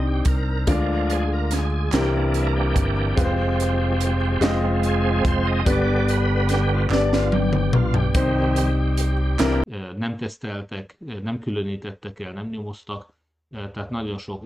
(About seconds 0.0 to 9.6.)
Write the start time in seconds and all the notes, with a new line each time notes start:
Already playing: C2 C3 G3 C4 D4 D#4 C5
0.07 G4
0.25 C2 A#4, kick, closed hi-hat
0.67 D2 D3 F3 G#3 D4 F4 D5, kick, closed hi-hat
1.10 G#4, closed hi-hat
1.33 A#4
1.51 G#4, snare, closed hi-hat
1.92 C2 C3 E3 G3 A#3 C4 D4 E4 G4 A#4, snare, clap, closed hi-hat
2.34 E4, closed hi-hat
2.47 A#4
2.56 G4
2.76 G1, kick, closed hi-hat
3.15 F1 F3 G#3 C4 F4 B4, kick, closed hi-hat
3.24 C5
3.60 closed hi-hat
4.01 closed hi-hat
4.41 F1 G#3 C4 F4 D#5, snare, clap, closed hi-hat
4.83 G#4, closed hi-hat
5.25 F1 C5, kick, closed hi-hat
5.47 D#5
5.65 G1 G2 D3 G3 B3 D4 B4, kick, closed hi-hat
5.69 D5
6.08 B4, closed hi-hat
6.49 G4, snare, closed hi-hat
6.74 F4
6.90 G1 G3 B3 D4 D5, snare, clap
7.13 F4, snare
7.32 G4, high tom
7.53 G4, mid tom
7.73 B1 F4, mid tom
7.94 G4, floor tom
8.15 C2 C3 D#3 G3 C4 D#4 C5, kick, closed hi-hat
8.56 closed hi-hat
8.97 closed hi-hat
9.39 C2 C3 E3 G3 A#3 C4 D4 E4 A#4, snare, clap, closed hi-hat